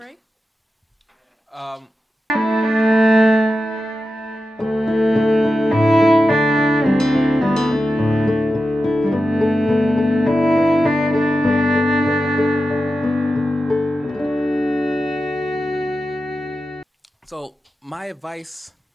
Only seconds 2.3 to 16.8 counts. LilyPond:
<<
  \new Staff \with { instrumentName = "Cello" } { \time 4/4 \key d \major \tempo 4 = 106 a2. r4 | a2 e'4 d'4 | c'4 b8 a2 r16. g32 | a2 e'4 d'8 d'8~ |
d'2. r4 | fis'1 | }
  \new Staff \with { instrumentName = "Steel-string acoustic guitar" } { \time 4/4 \key d \major << { r1 | a8 e'8 a8 e'4 a4 e'8 | g16 a16 e'8 g16 a16 e'4 a4 e'8 | b8 a'8 b8 a'4 b4 a'8 |
b8 a'8 b8 a'4 b4 a'8 | <d a d' fis'>1 | } \\ { r1 | d,4 d4 a,4 d4 | d,4 d4 a,4 d4 | g,4 d4 d4 d4 |
g,4 d4 d4 d4 | d,1 | } >> }
>>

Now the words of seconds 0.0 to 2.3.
Jabri? Um,